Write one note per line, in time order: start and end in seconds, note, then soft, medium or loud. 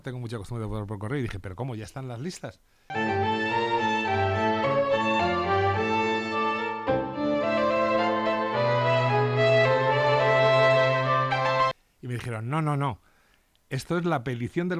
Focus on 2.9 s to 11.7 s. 2.94 3.10 A2 medium
2.94 3.08 A4 medium
2.94 3.08 A5 medium
3.08 3.24 G2 medium
3.08 3.23 G4 medium
3.08 3.14 G5 medium
3.22 3.53 A2 medium
3.22 3.51 A4 medium
3.22 3.53 A5 medium
3.51 3.81 A#2 medium
3.51 3.80 A#4 medium
3.51 3.79 A#5 medium
3.79 4.07 A2 medium
3.79 4.09 A4 medium
3.79 4.06 A5 medium
4.07 4.37 G2 medium
4.07 4.35 G4 medium
4.07 4.66 E5 medium
4.07 4.34 G5 medium
4.35 4.63 A2 medium
4.35 4.65 A4 medium
4.35 4.43 A5 medium
4.63 4.72 C#3 medium
4.63 4.92 C#5 medium
4.63 5.20 C#5 medium
4.63 4.71 C#6 medium
4.91 5.22 A2 medium
4.91 5.00 A4 medium
4.91 5.21 A5 medium
5.19 5.50 F2 medium
5.19 5.46 F4 medium
5.19 5.77 D5 medium
5.19 5.46 F5 medium
5.46 5.78 G2 medium
5.46 5.74 G4 medium
5.46 5.75 G5 medium
5.76 6.60 A2 medium
5.76 6.03 A4 medium
5.76 6.58 A4 medium
5.76 6.58 A5 medium
6.03 6.11 F4 medium
6.32 6.59 D5 medium
6.59 6.67 A#4 medium
6.87 6.96 C2 medium
6.87 6.95 C4 medium
6.87 7.42 A4 medium
6.87 6.95 C5 medium
7.15 7.43 D2 medium
7.15 7.43 D4 medium
7.15 7.44 D5 medium
7.43 8.50 A2 medium
7.43 8.52 C5 medium
7.43 8.00 C5 medium
7.43 7.59 E5 medium
7.57 7.72 D5 medium
7.70 7.97 E5 medium
7.98 8.56 A4 medium
7.98 8.06 F5 medium
8.25 8.33 E5 medium
8.54 9.66 B2 medium
8.54 9.09 G#4 medium
8.54 9.08 B4 medium
8.54 8.81 D5 medium
8.81 9.09 E5 medium
9.09 9.67 G#4 medium
9.09 9.66 G#4 medium
9.09 9.17 G#5 medium
9.37 9.66 E5 loud
9.65 11.71 C3 medium
9.65 10.22 A4 medium
9.65 10.75 A4 medium
9.65 9.91 C5 loud
9.92 10.21 D5 loud
10.20 11.31 C5 medium
10.20 11.03 E5 loud
10.76 10.84 C5 medium
11.03 11.30 D5 medium
11.31 11.71 C5 medium
11.31 11.71 E5 medium
11.31 11.36 G5 loud
11.45 11.50 A5 medium
11.59 11.67 C6 loud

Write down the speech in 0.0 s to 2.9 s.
tengo mucha costumbre de votar por correo y dije, pero ¿cómo? ¿Ya están las listas?